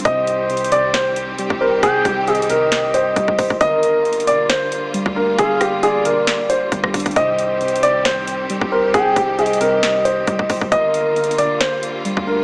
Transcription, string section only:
\new Staff \with { instrumentName = "String section" } { \time 4/4 \key c \minor \tempo 4 = 135 << { <ees c' g'>1~ | <ees c' g'>1 | <d bes f'>1~ | <d bes f'>1 |
<ees c' g'>1~ | <ees c' g'>1 | <d bes f'>1 | } \\ { g1~ | g1 | g1~ | g1~ |
g1~ | g1 | g1 | } >> }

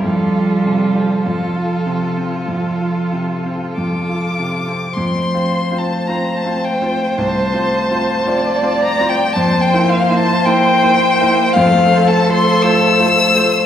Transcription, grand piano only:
\new Staff \with { instrumentName = "Grand piano" } { \time 4/4 \key f \major \tempo 4 = 54 f,16 f'16 c16 c'16 f,16 f'16 c16 c'16 f,16 f'16 c16 c'16 f,16 f'16 c16 c'16 | \tuplet 3/2 { f,8 <c' f' c''>8 <c' f' c''>8 <c' f' c''>8 <c' f' c''>8 <c' f' c''>8 c,8 <c' f' c''>8 <c' f' c''>8 <c' f' c''>8 <c' f' c''>8 <c' f' c''>8 } | \tuplet 3/2 { f,8 <bes e' c''>8 <bes e' c''>8 <bes e' c''>8 <bes e' c''>8 <bes e' c''>8 f,8 <a f' c''>8 <a f' c''>8 <a f' c''>8 <a f' c''>8 <a f' c''>8 } | }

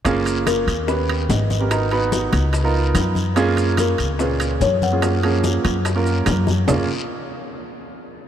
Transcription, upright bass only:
\new Staff \with { instrumentName = "Upright bass" } { \clef bass \time 4/4 \key fis \major \tempo 4 = 145 fis,,4. dis,4. gis,,4~ | gis,,4. cis,4. fis,4~ | fis,4. cis,4. fis,4~ | fis,4. fis,4. fis,4 |
fis,,8 r2. r8 | }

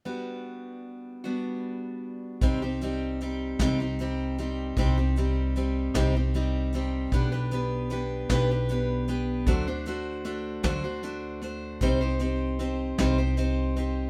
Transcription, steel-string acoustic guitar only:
\new Staff \with { instrumentName = "Steel-string acoustic guitar" } { \time 6/8 \key g \major \tempo 4. = 51 <g b d' fis'>4. <g b d' fis'>4. | <c g c' ees' g'>16 <c' ees' g'>16 <g c' ees' g'>8 <g c' ees' g'>8 <c g c' ees' g'>16 <c' ees' g'>16 <g c' ees' g'>8 <g c' ees' g'>8 | <c g c' ees' g'>16 <c' ees' g'>16 <g c' ees' g'>8 <g c' ees' g'>8 <c g c' ees' g'>16 <c' ees' g'>16 <g c' ees' g'>8 <g c' ees' g'>8 | <b d' g' b'>16 <d' g' b'>16 <b d' g' b'>8 <b d' g' b'>8 <b d' g' b'>16 <d' g' b'>16 <b d' g' b'>8 <b d' g' b'>8 |
<d fis a d' fis' c''>16 <a d' fis' c''>16 <a d' fis' c''>8 <a d' fis' c''>8 <d fis a d' fis' c''>16 <a d' fis' c''>16 <a d' fis' c''>8 <a d' fis' c''>8 | <c g c' ees' g' c''>16 <c' ees' g' c''>16 <c' ees' g' c''>8 <c' ees' g' c''>8 <c g c' ees' g' c''>16 <c' ees' g' c''>16 <c' ees' g' c''>8 <c' ees' g' c''>8 | }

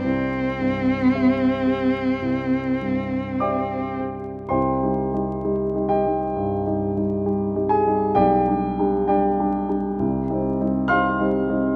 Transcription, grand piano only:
\new Staff \with { instrumentName = "Grand piano" } { \time 4/4 \key c \major \tempo 4 = 65 << { r2. <d'' g'' d'''>4 | \key c \minor <c'' g'' c'''>4. <g' ees'' g''>2 <aes' aes''>8 | <g' d'' g''>4 <g' d'' g''>4. r8 <f'' c''' f'''>4 | } \\ { c,8 g,8 <g' c'' e''>8 g'8 c,8 g,8 <g' c'' e''>8 g'8 | \tuplet 3/2 { c,8 <g ees' g'>8 <g ees' g'>8 <g ees' g'>8 <g ees' g'>8 <g ees' g'>8 g,8 <g ees' g'>8 <g ees' g'>8 <g ees' g'>8 <g ees' g'>8 <g ees' g'>8 } | \tuplet 3/2 { b,,8 <g d' g'>8 <g d' g'>8 <g d'>8 <g d' g'>8 <g d' g'>8 c,8 <g c' ees'>8 <g c' ees'>8 <g c' ees'>8 <g c' ees'>8 <g c' ees'>8 } | } >> }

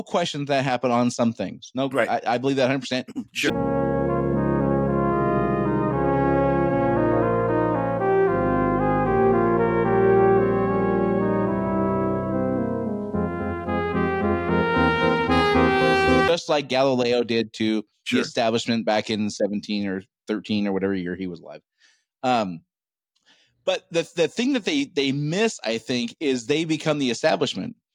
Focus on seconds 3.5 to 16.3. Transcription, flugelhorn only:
\new Staff \with { instrumentName = "Flugelhorn" } { \time 6/8 \key des \major \tempo 4. = 76 des'4 f'8 ees'8 des'8 f'8~ | f'4 ees'8 des'4. | \key f \minor des'8 ees'8 f'8 ees'8 des'8 g'8 | f'4 aes'8 g'8 f'8 bes'8 |
g'4 c'8 des'4 ees'8 | e'2~ e'8 r8 | c'8 c'8 c'8 c'8 c'8 c'8 | c'8 c'8 c'8 c'8 c'8 c'8 | }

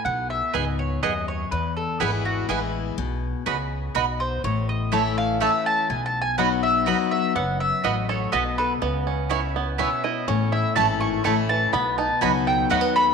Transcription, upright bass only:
\new Staff \with { instrumentName = "Upright bass" } { \clef bass \time 3/4 \key b \mixolydian \tempo 4 = 123 b,,4 cis,4 dis,4 | e,4 gis,,4 a,,4 | b,,4 cis,4 b,,4 | a,,2. |
b,,2. | fis,,4 a,,4 b,,4 | cis,2. | a,,4 gis,,4 a,,4 |
b,,4 cis,4 dis,4 | }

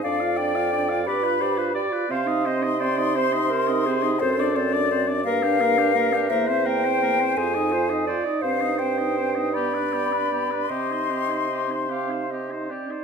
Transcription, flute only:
\new Staff \with { instrumentName = "Flute" } { \time 6/8 \key c \minor \tempo 4. = 57 f''8 g''4 b''4 r8 | c'''2. | c''8 d''4 f''4. | e''8 g''4 aes''4 r8 |
f''8 g''4 b''4. | c'''2~ c'''8 r8 | }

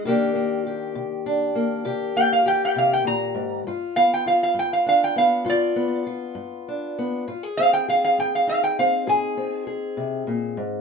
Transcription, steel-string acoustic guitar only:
\new Staff \with { instrumentName = "Steel-string acoustic guitar" } { \time 12/8 \key c \minor \tempo 4. = 67 << { <ees bes d' g'>8 bes8 g'4 d'8 bes8 g'8 bes8 g'2 | f'8 b8 f'4 d'8 b8 f'8 b8 f'4 d'8 b8 | f'16 aes'16 c'8 aes'4 ees'8 c'8 aes'8 c'8 aes'2 | } \\ { c4 r8 c4 r8 c4 r8 c8 bes,8 aes,8 | g,4 r8 g,4 r8 g,4 r8 g,4 r8 | aes,4 r8 aes,4 r8 aes,4 r8 c8 bes,8 aes,8 | } >> }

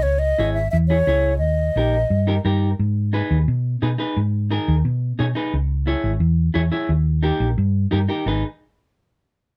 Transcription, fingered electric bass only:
\new Staff \with { instrumentName = "Fingered electric bass" } { \clef bass \time 4/4 \key gis \minor \tempo 4 = 175 cis,4 gis,,4 e,4 cis,4 | dis,4 ais,,4 g,4 g,4 | gis,4. dis,8 b,4 b,8 r8 | gis,4. dis,8 b,4 b,8 r8 |
cis,4. gis,,8 e,4 e,8 r8 | dis,4. ais,,8 g,4 g,8 r8 | gis,,8 r2. r8 | }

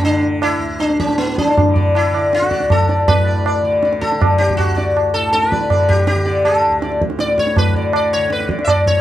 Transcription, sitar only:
\new Staff \with { instrumentName = "Sitar" } { \time 4/4 \tempo 4 = 160 << { r1 | r8 d''8 r8 d''8 r8 d''8 r8 d''8 | r8 d''8 d''8 d''8 d''8 r8 d''8 r8 | r8 d''8 r4. d''8 d''8 r8 |
r8 d''8 r4 d''8 r4. | r8 d''8 r4. d''8 r4 | } \\ { d'4 e'4 d'8 cis'8 b8 d'8~ | d'8 r8 e'4 fis'4 a'4 | b'4. r4 a'4 g'8 | fis'4. a'8 b'4. g'8 |
g'4 a'4. r8 d''8 cis''8 | b'8 r8 d''8 cis''8 b'8 r16. e''32 d''8 cis''8 | } >> }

